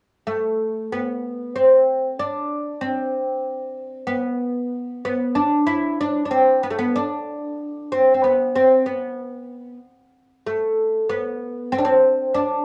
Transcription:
0.27 0.92 A3 medium
0.92 1.55 B3 medium
1.56 2.20 C4 medium
2.19 2.84 D4 medium
2.81 4.06 C4 medium
4.07 5.04 B3 medium
5.05 5.37 B3 medium
5.35 5.66 D4 medium
5.67 6.00 E4 medium
6.01 6.24 D4 medium
6.25 6.30 D4 medium
6.31 6.60 C4 medium
6.63 6.70 B3 medium
6.70 6.77 A3 medium
6.79 6.96 B3 medium
6.96 7.92 D4 medium
7.92 8.13 C4 medium
8.14 8.21 C4 medium
8.24 8.55 B3 medium
8.55 8.84 C4 medium
8.86 9.77 B3 medium
10.46 11.09 A3 medium
11.09 11.73 B3 medium
11.72 11.78 C4 medium
11.78 11.85 D4 medium
11.85 12.35 C4 medium
12.34 12.64 D4 medium

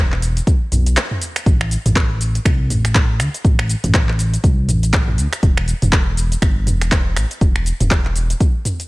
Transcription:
0.00 0.41 E1 medium
0.12 clap soft
0.22 open hi-hat medium
0.22 shaker medium
0.37 closed hi-hat medium
0.37 shaker medium
0.47 kick loud
0.47 closed hi-hat soft
0.47 shaker soft
0.72 0.97 B1 medium
0.72 mid tom medium
0.72 open hi-hat loud
0.72 shaker medium
0.86 closed hi-hat medium
0.86 shaker soft
0.97 finger snap medium
0.97 clap loud
0.97 closed hi-hat soft
0.97 shaker soft
1.11 mid tom medium
1.21 open hi-hat loud
1.21 shaker medium
1.36 finger snap medium
1.36 closed hi-hat medium
1.36 shaker soft
1.46 1.77 A1 loud
1.46 kick loud
1.46 closed hi-hat soft
1.46 shaker soft
1.61 finger snap medium
1.71 open hi-hat medium
1.71 shaker medium
1.85 2.39 A1 medium
1.85 closed hi-hat medium
1.85 mid tom medium
1.85 shaker medium
1.96 kick loud
1.96 clap medium
1.96 closed hi-hat soft
1.96 shaker soft
2.21 open hi-hat loud
2.21 shaker medium
2.35 closed hi-hat medium
2.35 shaker medium
2.45 2.72 C2 loud
2.45 finger snap loud
2.45 kick loud
2.45 closed hi-hat soft
2.45 shaker soft
2.70 3.21 A1 loud
2.70 mid tom medium
2.70 open hi-hat loud
2.70 shaker medium
2.85 finger snap medium
2.85 closed hi-hat medium
2.85 shaker medium
2.95 kick loud
2.95 clap loud
2.95 closed hi-hat soft
2.95 shaker soft
3.20 3.29 D2 loud
3.20 finger snap loud
3.20 open hi-hat loud
3.20 shaker medium
3.34 closed hi-hat medium
3.34 shaker medium
3.45 3.75 A1 loud
3.45 kick loud
3.45 closed hi-hat soft
3.45 shaker soft
3.59 finger snap loud
3.69 open hi-hat loud
3.69 shaker loud
3.84 4.38 A1 medium
3.84 closed hi-hat medium
3.84 mid tom loud
3.84 shaker medium
3.94 kick loud
3.94 clap medium
3.94 closed hi-hat soft
3.94 shaker soft
4.09 clap soft
4.19 open hi-hat medium
4.19 shaker loud
4.34 closed hi-hat medium
4.34 shaker medium
4.44 4.70 C2 loud
4.44 kick loud
4.44 closed hi-hat soft
4.44 shaker soft
4.69 5.20 A1 loud
4.69 mid tom medium
4.69 open hi-hat loud
4.69 shaker medium
4.83 closed hi-hat medium
4.83 shaker medium
4.93 finger snap medium
4.93 kick loud
4.93 clap loud
4.93 closed hi-hat soft
4.93 shaker soft
5.08 mid tom medium
5.18 5.27 D2 loud
5.18 open hi-hat medium
5.18 shaker loud
5.33 finger snap medium
5.33 closed hi-hat medium
5.33 shaker medium
5.43 5.74 E1 loud
5.43 kick loud
5.43 closed hi-hat soft
5.43 shaker soft
5.57 finger snap medium
5.68 open hi-hat medium
5.68 shaker loud
5.82 6.36 E1 medium
5.82 closed hi-hat medium
5.82 mid tom loud
5.82 shaker medium
5.92 kick loud
5.92 clap loud
5.92 closed hi-hat soft
5.92 shaker soft
6.17 open hi-hat medium
6.17 shaker medium
6.32 closed hi-hat medium
6.32 shaker medium
6.42 6.68 G1 loud
6.42 finger snap loud
6.42 kick loud
6.42 closed hi-hat soft
6.42 shaker soft
6.67 7.18 E1 loud
6.67 mid tom medium
6.67 open hi-hat medium
6.67 shaker loud
6.81 finger snap medium
6.81 closed hi-hat medium
6.81 shaker medium
6.92 kick loud
6.92 clap loud
6.92 closed hi-hat soft
6.92 shaker soft
7.16 7.26 A1 loud
7.16 finger snap loud
7.16 open hi-hat medium
7.16 shaker loud
7.31 closed hi-hat medium
7.31 shaker medium
7.41 7.72 E1 loud
7.41 kick loud
7.41 closed hi-hat soft
7.41 shaker soft
7.56 finger snap medium
7.66 open hi-hat medium
7.66 shaker loud
7.80 8.34 E1 medium
7.80 closed hi-hat medium
7.80 mid tom loud
7.80 shaker medium
7.91 kick loud
7.91 clap loud
7.91 closed hi-hat soft
7.91 shaker soft
8.05 clap soft
8.16 open hi-hat medium
8.16 shaker loud
8.30 closed hi-hat medium
8.30 shaker medium
8.40 kick loud
8.40 closed hi-hat soft
8.40 shaker soft
8.65 mid tom medium
8.65 open hi-hat medium
8.65 shaker loud
8.80 closed hi-hat medium
8.80 shaker medium

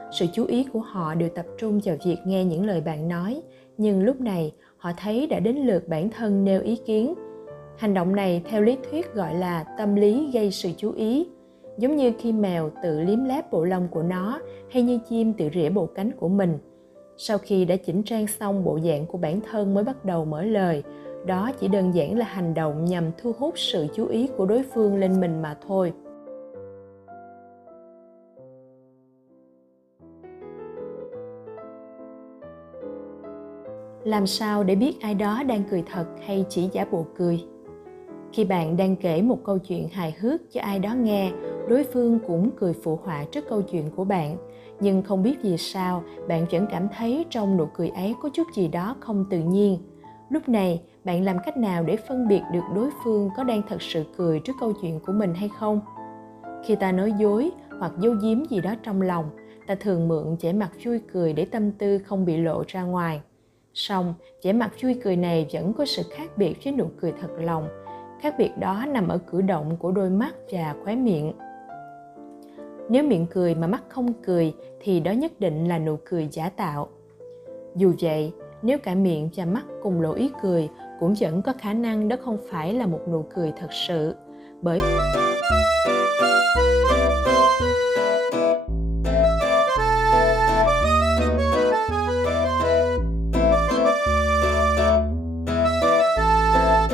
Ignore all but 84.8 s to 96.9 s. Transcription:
84.80 85.12 G1 medium
84.80 84.96 G3 soft
84.80 84.96 B3 soft
84.80 84.97 D4 medium
84.80 84.96 F4 medium
84.80 84.98 D5 medium
84.98 85.15 E5 medium
85.13 85.31 G3 medium
85.13 85.32 B3 medium
85.13 85.32 D4 soft
85.13 85.32 F4 medium
85.13 85.40 D5 medium
85.42 85.50 F5 medium
85.50 85.61 D2 loud
85.50 85.87 E5 loud
85.85 86.03 G3 medium
85.85 86.03 B3 soft
85.85 86.03 D4 soft
85.85 86.03 F4 medium
85.85 86.22 D5 medium
86.19 86.37 G3 medium
86.19 86.38 B3 medium
86.19 86.38 D4 medium
86.19 86.38 F4 medium
86.19 86.57 F5 loud
86.55 87.23 C2 loud
86.55 86.83 B4 medium
86.84 86.91 C5 medium
86.88 87.07 G3 medium
86.88 87.07 B3 medium
86.88 87.07 C4 medium
86.88 87.07 E4 soft
86.88 87.07 D5 medium
87.08 87.24 D5 medium
87.25 87.43 G3 medium
87.25 87.43 B3 soft
87.25 87.43 C4 medium
87.25 87.44 E4 medium
87.25 87.62 C5 loud
87.60 87.71 E2 loud
87.60 88.29 B4 medium
87.95 88.14 G#3 soft
87.95 88.14 B3 soft
87.95 88.14 D4 soft
87.95 88.15 E4 medium
88.32 88.50 G#3 medium
88.32 88.51 B3 medium
88.32 88.51 D4 medium
88.32 88.51 E4 medium
88.68 89.38 A1 loud
89.04 89.23 E3 soft
89.04 89.23 A3 medium
89.04 89.23 C4 medium
89.04 89.24 E4 medium
89.23 89.41 E5 medium
89.41 89.59 E3 medium
89.41 89.59 A3 soft
89.41 89.59 C4 medium
89.41 89.59 E4 medium
89.41 89.68 D5 medium
89.67 89.76 C5 medium
89.76 90.82 E1 medium
89.76 90.61 A4 medium
90.12 90.29 E3 medium
90.12 90.29 A3 soft
90.12 90.30 B3 soft
90.12 90.30 E4 soft
90.47 90.65 E3 medium
90.47 90.65 A3 medium
90.47 90.65 B3 medium
90.47 90.65 E4 medium
90.67 90.83 D5 medium
90.80 91.50 D#2 loud
90.80 91.01 D#5 loud
91.01 91.18 E5 medium
91.16 91.35 F#3 medium
91.16 91.35 A3 soft
91.16 91.35 B3 soft
91.16 91.35 D#4 medium
91.16 91.27 D#5 medium
91.38 91.55 C#5 medium
91.52 91.70 F#3 medium
91.52 91.71 A3 medium
91.52 91.71 B3 medium
91.52 91.71 D#4 medium
91.52 91.71 B4 medium
91.72 91.90 A4 medium
91.88 92.98 E2 medium
91.88 92.09 G#4 medium
92.08 92.24 B4 medium
92.24 92.43 E3 medium
92.24 92.43 G#3 soft
92.24 92.43 B3 soft
92.24 92.44 E4 soft
92.24 92.44 D5 medium
92.44 92.62 C5 medium
92.60 92.79 E3 medium
92.60 92.79 G#3 soft
92.60 92.79 B3 soft
92.60 92.79 E4 medium
92.60 92.96 B4 medium
92.97 93.67 A1 loud
93.33 93.51 A3 medium
93.33 93.52 B3 medium
93.33 93.52 C4 medium
93.33 93.52 E4 medium
93.51 93.70 D5 medium
93.68 93.88 A3 medium
93.68 93.88 B3 soft
93.68 93.88 C4 soft
93.68 93.88 E4 medium
93.68 93.77 C5 medium
93.85 94.89 D5 medium
94.06 95.12 D2 medium
94.42 94.59 F#3 medium
94.42 94.59 A3 soft
94.42 94.60 D4 soft
94.42 94.60 E4 medium
94.77 94.94 F#3 medium
94.77 94.94 A3 medium
94.77 94.95 D4 medium
94.77 94.95 E4 medium
95.11 95.80 E2 loud
95.47 95.64 E3 medium
95.47 95.65 G#3 medium
95.47 95.65 B3 soft
95.47 95.65 E4 medium
95.65 95.82 E5 medium
95.81 95.99 E3 medium
95.81 95.99 G#3 soft
95.81 96.00 B3 medium
95.81 96.00 E4 medium
95.81 96.00 D5 medium
96.00 96.18 E5 medium
96.17 96.88 A1 loud
96.17 96.85 A4 medium
96.53 96.71 E3 soft
96.53 96.71 A3 soft
96.53 96.72 C4 soft
96.53 96.72 E4 medium
96.89 96.93 E3 medium
96.89 96.93 A3 medium
96.89 96.93 C4 medium

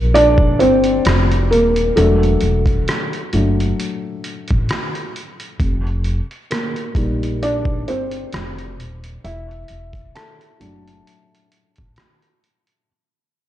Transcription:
0.00 0.61 A#1 medium
0.00 1.98 G3 medium
0.00 1.53 A#3 medium
0.00 1.98 D#4 medium
0.00 0.10 A#4 medium
0.15 0.58 D4 medium
0.15 0.61 D5 loud
0.15 closed hi-hat medium
0.38 kick medium
0.60 0.98 G1 loud
0.60 1.48 C4 medium
0.60 1.53 C5 medium
0.60 closed hi-hat medium
0.84 closed hi-hat soft
1.05 1.52 F1 medium
1.05 cross-stick loud
1.05 closed hi-hat medium
1.32 closed hi-hat soft
1.51 1.89 D#1 medium
1.51 1.94 A#3 medium
1.51 1.98 A#4 medium
1.51 closed hi-hat medium
1.76 closed hi-hat soft
1.96 2.34 E1 loud
1.96 3.29 F#3 medium
1.96 2.84 A3 medium
1.96 3.30 D4 medium
1.96 2.83 A4 medium
1.96 closed hi-hat medium
2.23 closed hi-hat soft
2.40 2.79 E1 medium
2.40 closed hi-hat medium
2.66 kick medium
2.66 closed hi-hat soft
2.88 cross-stick loud
2.88 closed hi-hat medium
3.13 closed hi-hat soft
3.33 3.70 F#1 medium
3.33 3.74 F#3 soft
3.33 3.74 A3 soft
3.33 3.75 D4 soft
3.33 closed hi-hat medium
3.60 closed hi-hat soft
3.80 closed hi-hat medium
4.24 closed hi-hat medium
4.48 4.67 A1 medium
4.48 kick medium
4.48 closed hi-hat soft
4.69 cross-stick loud
4.69 closed hi-hat medium
4.95 closed hi-hat soft
5.16 closed hi-hat medium
5.40 closed hi-hat soft
5.60 6.19 F1 loud
5.60 kick loud
5.60 closed hi-hat medium
5.87 closed hi-hat soft
6.04 closed hi-hat medium
6.31 closed hi-hat soft
6.51 6.96 A#3 medium
6.51 7.44 A#4 medium
6.51 cross-stick loud
6.51 closed hi-hat medium
6.76 closed hi-hat soft
6.95 7.88 A#1 medium
6.95 8.29 G3 soft
6.95 8.29 A#3 soft
6.95 8.29 D#4 medium
6.95 kick medium
6.95 closed hi-hat medium
7.23 closed hi-hat soft
7.43 7.85 D4 medium
7.43 7.89 D5 medium
7.43 closed hi-hat medium
7.65 kick loud
7.88 8.25 G1 medium
7.88 9.21 C4 medium
7.88 9.28 C5 medium
7.88 closed hi-hat medium
8.12 closed hi-hat soft
8.33 8.79 F1 medium
8.33 cross-stick loud
8.33 closed hi-hat medium
8.59 closed hi-hat soft
8.79 9.16 D#1 medium
8.79 closed hi-hat medium
9.04 closed hi-hat soft
9.24 9.61 E1 loud
9.24 10.11 E4 medium
9.24 10.17 E5 loud
9.24 closed hi-hat medium
9.51 closed hi-hat soft
9.68 10.07 E1 medium
9.68 closed hi-hat medium
9.93 kick medium
9.93 closed hi-hat soft
10.15 12.38 A4 medium
10.15 12.38 A5 medium
10.15 cross-stick loud
10.15 closed hi-hat medium
10.41 closed hi-hat soft
10.60 10.98 F#1 medium
10.60 12.83 F#3 soft
10.60 12.84 A3 soft
10.60 12.84 D4 medium
10.60 closed hi-hat medium
10.88 closed hi-hat soft
11.07 closed hi-hat medium
11.35 closed hi-hat soft
11.52 closed hi-hat medium
11.76 11.94 A1 medium
11.76 kick medium
11.76 closed hi-hat soft
11.96 cross-stick medium
11.96 closed hi-hat medium
12.22 closed hi-hat soft
12.44 closed hi-hat medium
12.67 closed hi-hat soft

